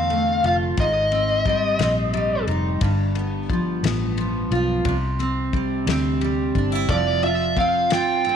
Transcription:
Already playing: fingered electric bass E2, steel-string acoustic guitar D3 C4, lead electric guitar F5
0.10 steel-string acoustic guitar A3, ride
0.44 fingered electric bass F1, steel-string acoustic guitar F4, lead electric guitar F5, ride
0.78 fingered electric bass G#1, steel-string acoustic guitar G#2, lead electric guitar D#5, kick, ride
1.12 steel-string acoustic guitar C4, ride
1.46 steel-string acoustic guitar G3, kick, ride
1.79 fingered electric bass A#1, steel-string acoustic guitar C4, snare, ride
2.13 steel-string acoustic guitar G3, ride
2.47 fingered electric bass F1, steel-string acoustic guitar D#4, ride
2.81 fingered electric bass G1, steel-string acoustic guitar G2, kick, ride
3.15 steel-string acoustic guitar B3, ride
3.50 steel-string acoustic guitar F3, kick, ride
3.83 fingered electric bass A1, steel-string acoustic guitar B3, snare, ride
4.17 steel-string acoustic guitar F3, ride
4.51 fingered electric bass B1, steel-string acoustic guitar F4, ride
4.85 fingered electric bass C2, steel-string acoustic guitar C3, kick, ride
5.19 steel-string acoustic guitar C4, ride
5.53 steel-string acoustic guitar G3, kick, ride
5.86 fingered electric bass D2, steel-string acoustic guitar C4, snare, ride
6.21 steel-string acoustic guitar G3, ride
6.55 fingered electric bass G1, steel-string acoustic guitar D4, kick, ride
6.72 steel-string acoustic guitar E4
6.89 fingered electric bass F1, steel-string acoustic guitar F3, lead electric guitar D5, kick, ride
7.23 steel-string acoustic guitar F4, lead electric guitar E5, ride
7.57 steel-string acoustic guitar C4, lead electric guitar F5, kick, ride
7.90 fingered electric bass G1, steel-string acoustic guitar F4, lead electric guitar G5, snare, ride
8.25 steel-string acoustic guitar C4, ride

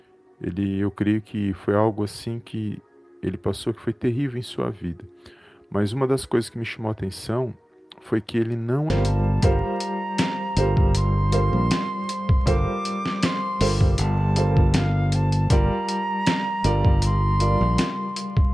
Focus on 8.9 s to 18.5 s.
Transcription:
Already playing: fingered electric bass G1, felt piano G3 F4 D5
8.90 felt piano A#4 C5
9.05 flute A5, closed hi-hat
9.42 fingered electric bass G1, felt piano G3 F4 G4 A#4 C5, flute A#5, kick, closed hi-hat
9.80 closed hi-hat
10.18 snare, closed hi-hat
10.57 fingered electric bass G1, felt piano G3 F4 G4 A#4 C5, closed hi-hat
10.77 kick
10.95 flute C6, closed hi-hat
11.32 felt piano G3 F4 A4 A#4 C5, closed hi-hat
11.53 fingered electric bass A#1
11.71 snare, closed hi-hat
12.09 closed hi-hat
12.29 kick
12.46 fingered electric bass G1, felt piano G3 F4 A4 A#4 C5, flute D6, kick, closed hi-hat
12.85 closed hi-hat
13.06 snare
13.23 flute C6, snare, closed hi-hat
13.61 fingered electric bass G1, felt piano G3 F4 A4 A#4 C5, open hi-hat
13.81 kick
13.98 fingered electric bass G1, flute A5, closed hi-hat
14.36 felt piano G3 F4 A4 A#4 C5, closed hi-hat
14.57 kick
14.74 flute F5, snare, closed hi-hat
15.12 flute A5, closed hi-hat
15.32 closed hi-hat
15.50 fingered electric bass G1, felt piano G3 F4 A#4 D5, flute A#5, kick, closed hi-hat
15.89 closed hi-hat
16.26 snare, closed hi-hat
16.64 fingered electric bass G1, felt piano G3 F4 A#4 D5, closed hi-hat
16.85 kick
17.02 flute C6, closed hi-hat
17.40 felt piano G3 F4 A#4 D5, closed hi-hat
17.61 fingered electric bass A#1
17.78 snare, closed hi-hat
18.16 closed hi-hat
18.37 kick

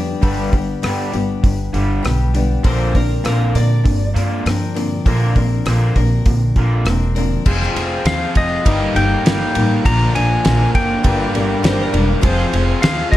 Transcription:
Already playing: upright bass F2, overdriven electric guitar G2 D3, steel-string acoustic guitar G3 B3 D4 G4
0.22 upright bass G1, overdriven electric guitar G2 D3 G3, steel-string acoustic guitar G2 D3 G3 B3 D4 G4, kick, open hi-hat
0.52 overdriven electric guitar G2 D3, steel-string acoustic guitar G3 B3 D4 G4, kick, open hi-hat
0.82 upright bass G1, overdriven electric guitar G2 D3 G3, steel-string acoustic guitar G3 B3 D4 G4, cross-stick, open hi-hat
1.12 upright bass G1, overdriven electric guitar G2 D3, steel-string acoustic guitar G3 B3 D4 G4, open hi-hat
1.43 upright bass G1, overdriven electric guitar G2 D3, kick, open hi-hat
1.73 upright bass G1, overdriven electric guitar G2 D3 G3, open hi-hat
2.03 upright bass B1, overdriven electric guitar G2 D3, steel-string acoustic guitar G3 B3 D4 G4, cross-stick, open hi-hat
2.34 overdriven electric guitar G2 D3, steel-string acoustic guitar G3 B3 D4 G4, open hi-hat
2.63 upright bass A#1, overdriven electric guitar A#2 D3 A#3, steel-string acoustic guitar A#2 D3 F3 C4 D4 A#4, electric slide guitar C5, kick, open hi-hat
2.94 overdriven electric guitar A#2 D3, steel-string acoustic guitar F3 C4 D4 A#4, electric slide guitar A#4, kick, open hi-hat
3.24 upright bass A#1, overdriven electric guitar A#2 D3 A#3, steel-string acoustic guitar F3 C4 D4 A#4, electric slide guitar A#4, cross-stick, open hi-hat
3.54 overdriven electric guitar A#2 D3, upright bass A#2, steel-string acoustic guitar F3 C4 D4 A#4, electric slide guitar D5, open hi-hat
3.84 upright bass G1, overdriven electric guitar A#2 D3, kick, open hi-hat
4.14 upright bass G2, overdriven electric guitar A#2 D3 A#3, open hi-hat
4.46 upright bass G2, overdriven electric guitar A#2 D3, steel-string acoustic guitar F3 C4 D4 A#4, cross-stick, open hi-hat
4.74 overdriven electric guitar A#2 D3, steel-string acoustic guitar F3 C4 D4 A#4, open hi-hat
5.05 upright bass A#1, steel-string acoustic guitar A#2 D3 F3 C4 D4 A#4, overdriven electric guitar A#2 D3 A#3, kick, open hi-hat
5.36 overdriven electric guitar A#2 D3, steel-string acoustic guitar F3 C4 D4 A#4, kick, open hi-hat
5.65 upright bass A#1, overdriven electric guitar A#2 D3 A#3, steel-string acoustic guitar F3 C4 D4 A#4, cross-stick, open hi-hat
5.95 upright bass A#1, overdriven electric guitar A#2 D3, steel-string acoustic guitar F3 C4 D4 A#4, kick, open hi-hat
6.26 upright bass A#1, overdriven electric guitar A#2 D3, kick, open hi-hat
6.56 upright bass A#1, overdriven electric guitar A#2 D3 A#3, kick, open hi-hat
6.85 upright bass E1, overdriven electric guitar A#2 D3, steel-string acoustic guitar F3 C4 D4 A#4, cross-stick, open hi-hat
7.15 overdriven electric guitar A#2 D3, steel-string acoustic guitar F3 C4 D4 A#4, open hi-hat
7.45 upright bass F1, steel-string acoustic guitar F3 C4 F4 G#4, overdriven electric guitar F3 C4 F4 G#4, tonewheel organ C4 F4 G#4 C5, kick, crash
7.62 snare
7.75 upright bass F1, steel-string acoustic guitar C4 F4 G#4, ride
8.05 upright bass D#2, steel-string acoustic guitar F3 C4 F4 G#4, pedal steel guitar F5, snare, ride
8.35 upright bass F1, pedal steel guitar D#5, kick, ride
8.65 upright bass G1, steel-string acoustic guitar G2 D#3 G3 A#3 D#4 G4, overdriven electric guitar G3 A#3 D#4 A#4, tonewheel organ A#3 D#4 G4 A#4, kick, ride
8.94 upright bass G1, steel-string acoustic guitar G3 A#3 D#4 G4, pedal steel guitar G5, ride
9.25 upright bass G1, steel-string acoustic guitar G3 A#3 D#4 G4, snare, ride
9.55 upright bass A1, steel-string acoustic guitar G3 A#3 D#4 G4, ride
9.84 upright bass A#1, overdriven electric guitar A#2 D3 F3 A#3 D4 A#4, steel-string acoustic guitar A#2 D3 F3 A#3 D4 A#4, tonewheel organ A#3 D4 F4 A#4, pedal steel guitar A#5, kick, ride
10.14 upright bass A#1, steel-string acoustic guitar F3 A#3 D4 A#4, pedal steel guitar G#5, ride
10.44 upright bass A#1, steel-string acoustic guitar F3 A#3 D4 A#4, snare, ride
10.75 upright bass F#1, pedal steel guitar G5, kick, ride
11.03 upright bass G1, steel-string acoustic guitar G2 D3 G3 A#3 D4 A#4, overdriven electric guitar G2 D3 G3 A#3 D4 A#4, tonewheel organ A#3 D4 G4 A#4, kick, ride
11.34 upright bass G1, steel-string acoustic guitar G3 A#3 D4 A#4, ride
11.63 upright bass G1, steel-string acoustic guitar G3 A#3 D4 A#4, electric slide guitar C5, snare, ride
11.81 electric slide guitar A#4
11.92 upright bass E1, steel-string acoustic guitar G3 A#3 D4 A#4, ride
12.21 upright bass F1, steel-string acoustic guitar F3 C4 F4 G#4, overdriven electric guitar F3 C4 F4 G#4, tonewheel organ C4 F4 G#4 C5, electric slide guitar C5, kick, ride
12.52 upright bass F1, steel-string acoustic guitar C4 F4 G#4, ride
12.81 upright bass D#2, steel-string acoustic guitar F3 C4 F4 G#4, pedal steel guitar F5, snare, ride
13.12 upright bass F#1, pedal steel guitar D#5, kick, ride

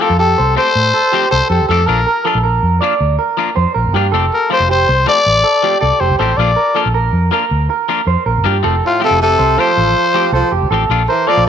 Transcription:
0.00 clean electric guitar F3 A3 C4 F4 G4, trumpet A4
0.10 fingered electric bass F2
0.19 clean electric guitar G4, trumpet A4
0.38 fingered electric bass C2, clean electric guitar C5
0.55 clean electric guitar A3 C4 G4 A4, trumpet C5, muted clean electric guitar stroke
0.75 fingered electric bass A2
0.94 clean electric guitar A4
1.12 clean electric guitar F3 A3 C4 G4
1.31 fingered electric bass C2, clean electric guitar A4, trumpet C5
1.50 fingered electric bass F2, clean electric guitar G4, trumpet A4
1.61 fingered electric bass D2
1.68 fingered electric bass F2, clean electric guitar F3 A3 C4 G4 A4, trumpet A4
1.86 fingered electric bass A#1, clean electric guitar F3 A#3 D4 F4, trumpet A#4
2.07 clean electric guitar A#4
2.25 clean electric guitar F3 D4 F4 A4, muted clean electric guitar stroke
2.35 fingered electric bass A#1
2.44 clean electric guitar A#4
2.63 fingered electric bass F2
2.81 clean electric guitar F3 A#3 D4 F4 D5
3.00 fingered electric bass D2
3.19 clean electric guitar A#4
3.37 clean electric guitar F3 A#3 D4 F4
3.56 fingered electric bass F2, clean electric guitar C5
3.74 fingered electric bass A#1, clean electric guitar A#4
3.84 fingered electric bass G1
3.94 fingered electric bass G2, clean electric guitar F3 A#3 D4 F4 G4
4.12 fingered electric bass F1, clean electric guitar F3 A3 C4 G4 A4
4.34 trumpet A#4
4.50 clean electric guitar F3 A3 C4 F4 G4, trumpet C5
4.60 fingered electric bass F1
4.69 clean electric guitar G4, trumpet C5
4.88 fingered electric bass C2, clean electric guitar C5
5.06 clean electric guitar F3 A3 C4 G4 A4, trumpet D5
5.26 fingered electric bass A1
5.44 clean electric guitar A4
5.63 clean electric guitar F3 A3 C4 G4, muted clean electric guitar stroke
5.80 fingered electric bass C2, clean electric guitar A4, trumpet D5
6.00 fingered electric bass F1, clean electric guitar G4, trumpet C5
6.10 fingered electric bass D2
6.19 fingered electric bass A1, clean electric guitar F3 A3 C4 G4 A4, trumpet C5
6.37 fingered electric bass A#1, clean electric guitar F3 A#3 D4 F4, trumpet D5
6.56 clean electric guitar A#4
6.75 clean electric guitar F3 A#3 D4 F4 A4
6.86 fingered electric bass A#1
6.94 clean electric guitar A#4
7.13 fingered electric bass F2
7.31 clean electric guitar F3 A#3 D4 F4 A#4
7.51 fingered electric bass D2
7.70 clean electric guitar A#4
7.89 clean electric guitar F3 A#3 D4 F4
8.07 fingered electric bass F2, clean electric guitar C5
8.26 fingered electric bass A#1, clean electric guitar A#4
8.36 fingered electric bass G1
8.44 fingered electric bass G2, clean electric guitar F3 A#3 D4 F4 G4
8.63 fingered electric bass F1, clean electric guitar F3 A3 C4 A4, muted clean electric guitar stroke
8.85 tenor saxophone A2, trumpet F4
9.00 tenor saxophone C3, clean electric guitar F3 A3 C4 F4 G4
9.04 trumpet A4
9.11 fingered electric bass F1
9.20 tenor saxophone C3, trumpet A4, muted clean electric guitar stroke
9.39 fingered electric bass C2, clean electric guitar C5
9.58 clean electric guitar F3 A3 C4 G4 A4, tenor saxophone F3, trumpet C5
9.77 fingered electric bass A1
10.14 clean electric guitar F3 A3 C4 G4
10.32 fingered electric bass C2, tenor saxophone F3, clean electric guitar A4, trumpet C5
10.52 fingered electric bass F1, clean electric guitar G4
10.62 fingered electric bass D2
10.71 fingered electric bass A1, clean electric guitar F3 C4 G4 A4, muted clean electric guitar stroke
10.89 fingered electric bass A#1, clean electric guitar F3 A#3 D4 F4
11.09 tenor saxophone E3, clean electric guitar A#4, trumpet C5
11.27 clean electric guitar F3 A#3 F4 A4, tenor saxophone F3, trumpet D5
11.37 fingered electric bass A#1

